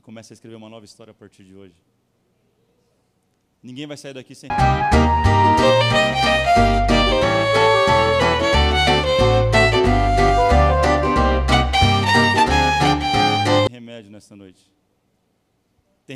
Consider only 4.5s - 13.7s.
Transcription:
4.58 upright bass C2, steel-string acoustic guitar C3 G3 A#3 D#4 G4, accordion G5
4.79 accordion G#5, muted upright bass stroke
4.91 upright bass D#2, steel-string acoustic guitar C3 G3 A#3 D#4 G4, accordion A#5
5.11 accordion A#5
5.24 upright bass G2, steel-string acoustic guitar C3 G3 A#3 D#4 G4
5.44 steel-string acoustic guitar A#3 D#4 G4
5.57 upright bass A#2, steel-string acoustic guitar C3 G3 A#3 D#4 G4
5.62 violin C5
5.80 violin D5
5.90 upright bass C2, steel-string acoustic guitar C3 G3 A#3 D#4 G4
5.94 violin D#5
6.14 violin G5
6.23 steel-string acoustic guitar C3 G3 A#3 D#4 G4, violin D#5
6.46 violin F5
6.55 upright bass G1, steel-string acoustic guitar C3 G3 A#3 D#4 G4
6.88 steel-string acoustic guitar C3 G3 A#3 D#4 G4, violin D5
7.06 steel-string acoustic guitar A#3 D#4 G4
7.12 violin C5
7.21 upright bass A1, steel-string acoustic guitar E3 G3 C#4 E4 A4, violin C#5
7.53 steel-string acoustic guitar E3 G3 C#4 E4 A4, accordion A4
7.73 accordion G4
7.87 upright bass E1, steel-string acoustic guitar E3 G3 C#4 E4 A4, accordion A4
8.19 steel-string acoustic guitar E3 G3 C#4 E4 A4, violin B4
8.39 steel-string acoustic guitar C#4 E4 A4, violin C#5
8.52 upright bass D2, steel-string acoustic guitar D3 A3 C4 F#4 A4, violin D5
8.73 violin F#5
8.87 steel-string acoustic guitar D3 A3 C4 F#4 A4, violin D5
9.05 violin C5
9.18 upright bass A1, steel-string acoustic guitar D3 A3 C4 F#4 A4
9.53 steel-string acoustic guitar D3 A3 C4 F#4 A4, violin E5
9.73 steel-string acoustic guitar C4 F#4 A4, violin D5
9.84 upright bass G1, steel-string acoustic guitar D3 F3 B3 D4 G4, violin F5
10.17 steel-string acoustic guitar D3 F3 B3 D4 G4, accordion G4
10.38 accordion B4
10.49 upright bass D2, steel-string acoustic guitar D3 F3 B3 D4 G4, accordion D5
10.70 accordion C5
10.83 steel-string acoustic guitar D3 F3 B3 D4 G4, accordion D5
11.02 steel-string acoustic guitar B3 D4 G4, accordion C5
11.16 upright bass C2, steel-string acoustic guitar C3 G3 A#3 D#4 G4
11.48 steel-string acoustic guitar C3 G3 A#3 D#4 G4, violin F#5
11.73 violin G5
11.81 upright bass G2, steel-string acoustic guitar C3 G3 A#3 D#4 G4
12.05 violin A#5
12.14 steel-string acoustic guitar C3 G3 A#3 D#4 G4
12.34 steel-string acoustic guitar A#3 D#4 G4, violin A5
12.46 upright bass D2, steel-string acoustic guitar D3 F3 C4 D4 G#4
12.51 violin G#5
12.80 steel-string acoustic guitar D3 F3 C4 D4 G#4, violin G5
13.01 violin G5
13.13 upright bass G#2, steel-string acoustic guitar D3 F3 C4 D4 G#4
13.45 steel-string acoustic guitar D3 F3 C4 D4 G#4, violin C5

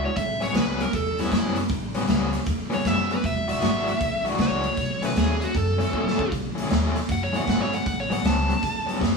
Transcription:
0.05 lead electric guitar C#5
0.16 upright bass A1, lead electric guitar E5, kick, closed hi-hat
0.41 overdriven electric guitar A2 G3 B3 C#4, lead electric guitar C#5, closed hi-hat
0.54 upright bass C#2, overdriven electric guitar A2 G3 B3 C#4, lead electric guitar B4, snare, closed hi-hat
0.80 lead electric guitar A#4, closed hi-hat
0.93 upright bass E2, lead electric guitar A4, kick, closed hi-hat
1.18 overdriven electric guitar A2 G3 B3 C#4, lead electric guitar E4, closed hi-hat
1.32 upright bass F#2, overdriven electric guitar A2 G3 B3 C#4, kick, snare, closed hi-hat
1.56 closed hi-hat
1.69 upright bass A1, kick, closed hi-hat
1.94 overdriven electric guitar A2 G3 B3 C#4, closed hi-hat
2.08 upright bass C#2, overdriven electric guitar A2 G3 B3 C#4, snare, closed hi-hat
2.33 closed hi-hat
2.46 upright bass E2, kick, snare, closed hi-hat
2.70 overdriven electric guitar A2 G3 B3 C#4, closed hi-hat
2.74 lead electric guitar C#5
2.84 upright bass F#2, overdriven electric guitar A2 G3 B3 C#4, lead electric guitar E5, kick, snare, closed hi-hat
3.11 lead electric guitar B4, closed hi-hat
3.24 upright bass E1, lead electric guitar E5, kick, closed hi-hat
3.48 overdriven electric guitar E3 G#3 D4 F#4, lead electric guitar E5, closed hi-hat
3.62 upright bass G#1, overdriven electric guitar E3 G#3 D4 F#4, snare, closed hi-hat
3.87 closed hi-hat
4.01 upright bass B1, kick, closed hi-hat
4.25 overdriven electric guitar E3 G#3 D4 F#4, closed hi-hat
4.39 upright bass C#2, overdriven electric guitar E3 G#3 D4 F#4, lead electric guitar C#5, kick, snare, closed hi-hat
4.63 closed hi-hat
4.77 upright bass B1, kick, closed hi-hat
5.02 overdriven electric guitar B2 D#3 A3 C#4, lead electric guitar B4, closed hi-hat
5.15 upright bass D#2, overdriven electric guitar B2 D#3 A3 C#4, lead electric guitar G#4, snare, closed hi-hat
5.42 lead electric guitar F#4, closed hi-hat
5.55 upright bass F#2, lead electric guitar A4, kick, closed hi-hat
5.78 overdriven electric guitar B2 D#3 A3 C#4, closed hi-hat
5.92 upright bass G#2, overdriven electric guitar B2 D#3 A3 C#4, kick
6.08 snare
6.19 kick
6.32 upright bass B1, kick, closed hi-hat
6.55 overdriven electric guitar B2 D#3 A3 C#4, closed hi-hat
6.69 upright bass D#2, overdriven electric guitar B2 D#3 A3 C#4, snare, closed hi-hat
6.96 closed hi-hat
7.09 upright bass F#2, lead electric guitar F#5, kick, snare, closed hi-hat
7.24 lead electric guitar C#5
7.33 overdriven electric guitar B2 D#3 A3 C#4, lead electric guitar F#5, closed hi-hat
7.45 upright bass G#1, overdriven electric guitar B2 D#3 A3 C#4, kick, snare, closed hi-hat
7.50 lead electric guitar F#5
7.62 lead electric guitar C#5
7.73 lead electric guitar F#5, closed hi-hat
7.86 upright bass A1, lead electric guitar F#5, kick, closed hi-hat
8.00 lead electric guitar C#5
8.10 overdriven electric guitar A2 G3 B3 C#4, lead electric guitar F#5, closed hi-hat
8.23 upright bass C#2, overdriven electric guitar A2 G3 B3 C#4, lead electric guitar A5, snare, closed hi-hat
8.50 closed hi-hat
8.63 upright bass E2, kick, closed hi-hat
8.86 overdriven electric guitar A2 G3 B3 C#4, closed hi-hat
8.99 upright bass F#2, overdriven electric guitar A2 G3 B3 C#4, kick, closed hi-hat
9.03 snare

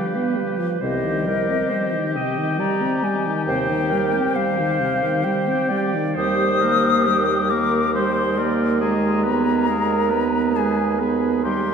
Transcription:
Already playing: french horn G3, oboe G4, clarinet B4, flute F5
0.15 french horn B3
0.37 french horn G3
0.59 french horn F3
0.81 bassoon C2, french horn C3, oboe G4, clarinet C5, flute D#5
1.04 french horn D#3
1.26 french horn G3, clarinet A#4
1.50 french horn C4
1.69 french horn G3, clarinet C5
1.94 french horn D#3
2.15 french horn C3, clarinet D#5, flute G5
2.38 french horn D#3
2.59 french horn G3, clarinet D5, flute A#5
2.82 french horn C4
3.04 french horn G3, flute G#5
3.26 french horn D#3
3.46 bassoon D#2, french horn C3, clarinet C5, flute G5
3.70 french horn D#3
3.90 french horn G3, clarinet A#4
4.14 french horn C4
4.34 french horn G3, clarinet C5, flute F5
4.59 french horn D#3
4.81 french horn C3
5.03 french horn D#3
5.22 french horn G3, clarinet C5, flute G5
5.48 french horn C4
5.68 french horn G3, clarinet D5
5.95 french horn D#3
6.15 bassoon D#2, french horn G3, oboe G4, clarinet C5, flute D#6
6.61 french horn A#3, oboe A#4
7.04 french horn G3, oboe G4, clarinet A#4
7.50 french horn A#3, clarinet A#4, oboe A#4, flute D6
7.94 french horn G3, oboe G4, clarinet C5, flute C6
8.37 french horn A#3, oboe A#4, clarinet D5
8.81 french horn G#3, oboe G#4, clarinet D#5, flute A#5
9.23 french horn B3, clarinet G#4, oboe B4
9.68 french horn G#3, oboe G#4, clarinet A#4
10.10 french horn B3, oboe B4
10.55 french horn G#3, oboe G#4, clarinet B4, flute G#5
10.99 french horn B3, clarinet G#4, oboe B4
11.44 bassoon D#2, french horn G3, oboe G4, clarinet A#4, flute C6

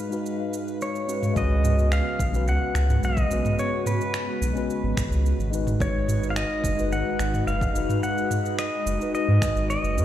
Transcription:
Already playing: analog synth pad G#2 G#3 B4 F5, pedal steel guitar B4
0.09 tine electric piano G#3 D#4 F#4, cabasa
0.14 tine electric piano B4
0.26 cabasa
0.53 cabasa
0.68 cabasa
0.81 pedal steel guitar C#5, cabasa
0.95 cabasa
1.07 tine electric piano G#3 C#4 F#4 B4, cabasa
1.23 mid tom, cabasa
1.34 analog synth bass C#2, analog synth pad C#3 G#3 B3 F#4, tine electric piano G#3 C#4 F#4, pedal steel guitar D#5, kick, cabasa
1.38 tine electric piano B4
1.64 mid tom, cabasa
1.79 cabasa
1.92 pedal steel guitar F5, finger snap, cabasa
2.19 analog synth bass B1, kick, cabasa
2.31 tine electric piano G#3 C#4 F#4, cabasa
2.36 tine electric piano B4
2.47 analog synth bass C#2, pedal steel guitar F#5, cabasa
2.75 analog synth bass C#2, finger snap, cabasa
2.89 mid tom, cabasa
3.03 analog synth bass B1, pedal steel guitar D#5, cabasa
3.17 kick, cabasa
3.28 analog synth bass B1, tine electric piano G#3 C#4 F#4, cabasa
3.33 tine electric piano B4
3.45 mid tom, cabasa
3.59 pedal steel guitar C#5, cabasa
3.86 pedal steel guitar B4, mid tom, cabasa
4.01 cabasa
4.14 finger snap, cabasa
4.42 analog synth bass B1, cabasa
4.53 tine electric piano G#3 C#4 F#4, cabasa
4.58 tine electric piano B4
4.70 cabasa
4.84 analog synth bass G#1
4.97 analog synth bass G#1, finger snap, kick, cabasa
5.11 analog synth bass C#2, cabasa
5.26 cabasa
5.39 analog synth bass G#1, cabasa
5.50 tine electric piano G#3 D#4 F#4, analog synth pad G#3 D#4 F#4 B4, cabasa
5.55 tine electric piano B4
5.67 mid tom, cabasa
5.80 analog synth bass G#1, pedal steel guitar C#5, kick, cabasa
6.08 mid tom, cabasa
6.23 cabasa
6.30 pedal steel guitar F5
6.36 pedal steel guitar D#5, finger snap, cabasa
6.64 analog synth bass F#1, kick, cabasa
6.76 tine electric piano G#3 D#4 F#4, cabasa
6.80 tine electric piano B4
6.92 analog synth bass G#1, pedal steel guitar F#5, cabasa
7.19 analog synth bass G#1, finger snap, cabasa
7.34 mid tom, cabasa
7.47 analog synth bass F#1, pedal steel guitar F5, cabasa
7.61 kick, cabasa
7.73 analog synth bass F#1, tine electric piano G#3 D#4 F#4, cabasa
7.77 tine electric piano B4
7.89 mid tom, cabasa
8.03 pedal steel guitar F#5, cabasa
8.18 cabasa
8.31 mid tom, cabasa
8.46 cabasa
8.59 pedal steel guitar D#5, finger snap, cabasa
8.86 analog synth bass F#1, cabasa
8.98 tine electric piano G#3 D#4 F#4, cabasa
9.03 tine electric piano B4
9.15 pedal steel guitar D#5, cabasa
9.28 analog synth bass G#2
9.42 finger snap, kick, cabasa
9.56 analog synth bass G#1, cabasa
9.70 pedal steel guitar D#5, cabasa
9.84 analog synth bass F#1, cabasa
9.95 analog synth bass G#2, tine electric piano G#3 C#4 F#4, cabasa
9.99 tine electric piano B4

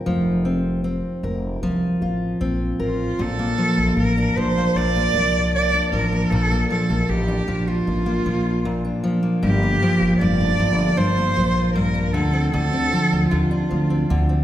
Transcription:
Already playing: steel-string acoustic guitar C4 F4 A#4
0.06 upright bass F1, steel-string acoustic guitar F3
0.45 steel-string acoustic guitar C4
0.84 steel-string acoustic guitar C4
1.23 upright bass F1, steel-string acoustic guitar A#4
1.63 upright bass C2, steel-string acoustic guitar F3
2.02 upright bass A1, steel-string acoustic guitar F4
2.41 upright bass A#1, steel-string acoustic guitar C4
2.80 upright bass A1, cello F4, steel-string acoustic guitar A#4
3.19 upright bass A#1, steel-string acoustic guitar A#2, cello A4
3.39 steel-string acoustic guitar A#3
3.58 steel-string acoustic guitar F3
3.78 upright bass A#1
3.97 upright bass A1, cello A#4
4.18 steel-string acoustic guitar D4
4.36 upright bass A#1, steel-string acoustic guitar F3, cello C5
4.58 steel-string acoustic guitar A#3
4.75 upright bass A#1, steel-string acoustic guitar A#2, cello D5
4.96 steel-string acoustic guitar A#3
5.14 upright bass C2, steel-string acoustic guitar F3
5.55 cello D5
5.74 steel-string acoustic guitar D4
5.92 upright bass A1, steel-string acoustic guitar F3, cello A#4
6.13 steel-string acoustic guitar A#3
6.31 upright bass A#1, steel-string acoustic guitar A#2, cello A4
6.51 steel-string acoustic guitar A#3
6.70 steel-string acoustic guitar F3, cello A4
6.90 upright bass A#1
7.09 upright bass A1, cello G4
7.28 steel-string acoustic guitar D4
7.48 upright bass A#1, steel-string acoustic guitar F3
7.68 steel-string acoustic guitar A#3, cello F4
7.87 upright bass A1
8.06 steel-string acoustic guitar A#3
8.26 upright bass A#1, steel-string acoustic guitar F3
8.65 steel-string acoustic guitar A#2
8.85 steel-string acoustic guitar D4
9.04 steel-string acoustic guitar F3
9.23 steel-string acoustic guitar A#3
9.43 upright bass G1, steel-string acoustic guitar G2, cello G4
9.63 steel-string acoustic guitar A#3
9.82 steel-string acoustic guitar F3
10.01 upright bass G1
10.20 upright bass F1, steel-string acoustic guitar G2, cello D5
10.41 steel-string acoustic guitar D4
10.60 upright bass G1, steel-string acoustic guitar F3
10.79 steel-string acoustic guitar A#3
10.97 upright bass G1, steel-string acoustic guitar G2, cello C5
11.18 steel-string acoustic guitar A#3
11.36 upright bass A#1, steel-string acoustic guitar F3
11.75 steel-string acoustic guitar G2, cello A#4
11.95 steel-string acoustic guitar D4
12.13 upright bass D2, steel-string acoustic guitar D3, cello A4
12.33 steel-string acoustic guitar C4
12.52 upright bass D2, steel-string acoustic guitar D3, cello A4
12.73 steel-string acoustic guitar C4
12.93 steel-string acoustic guitar F3
13.13 upright bass D2
13.31 upright bass D#2, steel-string acoustic guitar D3, cello F4
13.51 steel-string acoustic guitar D4
13.71 upright bass D2, steel-string acoustic guitar F3
13.90 steel-string acoustic guitar C4
14.10 upright bass D2, steel-string acoustic guitar D3
14.29 steel-string acoustic guitar C4

